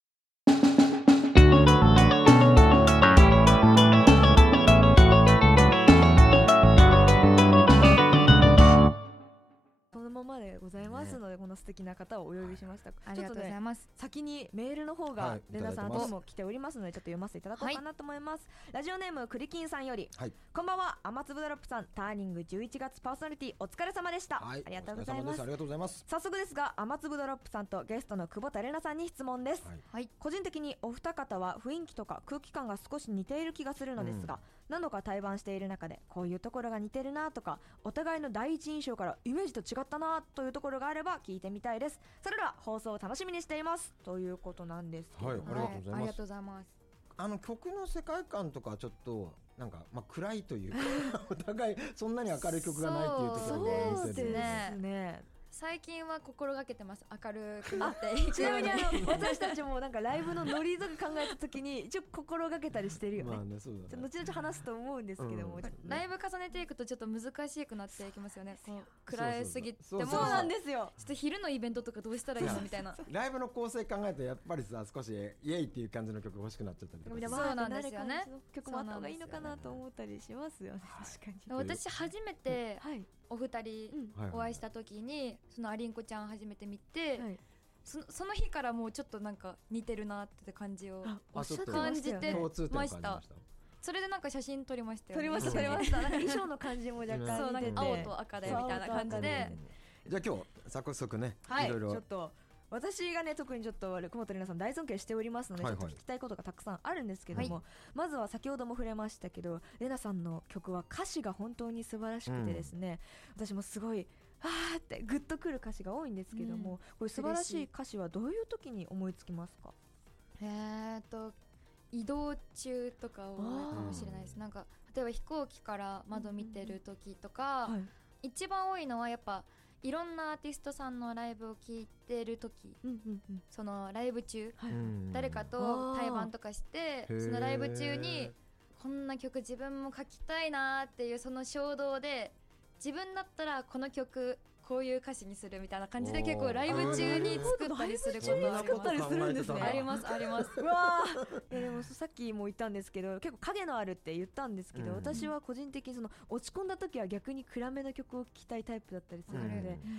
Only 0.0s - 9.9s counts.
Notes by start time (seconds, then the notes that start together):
0.47 snare
0.63 snare
0.78 snare
1.08 snare
1.35 D2 F#4, kick, closed hi-hat
1.52 C#5
1.67 F#3 B4, closed hi-hat
1.82 A1 A4
1.96 D3 F#4 B4, closed hi-hat
2.11 C#5
2.26 B2 C#4 A4, snare, closed hi-hat
2.41 C#5
2.57 D2 A2 F#4 A4, kick, closed hi-hat
2.72 C#5
2.87 C#4 E5, closed hi-hat
3.02 F#2 C#5
3.17 A1 A2 E3 G3 C#4 E4 G4, kick, closed hi-hat
3.32 C#5
3.47 G3 B4, closed hi-hat
3.62 A2 A4
3.76 E3 D4 B4, closed hi-hat
3.92 E4 C#5
4.07 C#2 C#4 A4, snare, closed hi-hat
4.23 C#5
4.37 E2 E4 A4, kick, closed hi-hat
4.53 C#5
4.68 A1 C#4 E5, closed hi-hat
4.83 C#5
4.97 A1 A2 F#4, kick, closed hi-hat
5.12 C#5
5.27 A3 B4, closed hi-hat
5.42 C#2 A4
5.57 F#3 D4 B4, closed hi-hat
5.72 E4 C#5
5.88 E2 C#4 A4, snare, closed hi-hat
6.02 C#5
6.17 A1 A2 F#4 A4, kick, closed hi-hat
6.33 C#5
6.47 C#4 E5, closed hi-hat
6.63 A1 C#5
6.77 G1 G2 D3 F#3 B3 F#4, kick, closed hi-hat
6.93 C#5
7.07 F#3 B4, closed hi-hat
7.23 G2 A4
7.38 E4 B4, closed hi-hat
7.53 C#5
7.68 C#2 A3 B4, snare
7.83 B3 D5, snare
7.98 D3 F#4 B4
8.13 D5, mid tom
8.28 C#2 B3 F#5, mid tom
8.42 D5, floor tom
8.58 D2 D3 F#3 C#4 F#4 D5, kick, crash